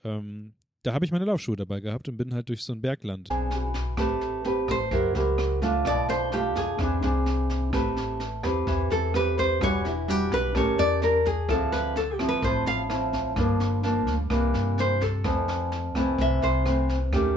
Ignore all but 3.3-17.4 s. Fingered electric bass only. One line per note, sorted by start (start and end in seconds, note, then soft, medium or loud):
3.30 3.97 B1 medium
3.97 4.64 A1 medium
4.68 4.90 A1 medium
4.91 5.13 F#1 medium
5.14 5.85 C#2 medium
5.85 6.55 B1 loud
6.55 6.77 F2 medium
6.79 7.01 E2 medium
7.02 7.69 C2 medium
7.73 8.43 A1 loud
8.43 8.65 E2 medium
8.67 8.89 E2 medium
8.91 9.62 E2 medium
9.61 10.32 E1 medium
10.32 10.53 B1 medium
10.55 10.77 A1 medium
10.79 11.49 E2 medium
11.49 12.19 D2 loud
12.19 12.41 A1 medium
12.42 12.64 A1 medium
12.66 13.38 A1 medium
13.36 14.07 G1 loud
14.07 14.29 D2 medium
14.30 14.52 C2 medium
14.54 15.26 G2 medium
15.24 15.95 F2 medium
15.95 16.17 C2 medium
16.18 16.40 C2 medium
16.42 17.12 C2 medium
17.12 17.37 D#2 loud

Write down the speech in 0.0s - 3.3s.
Ähm, da habe ich meine Laufschuhe dabei gehabt und bin halt durch so ein Bergland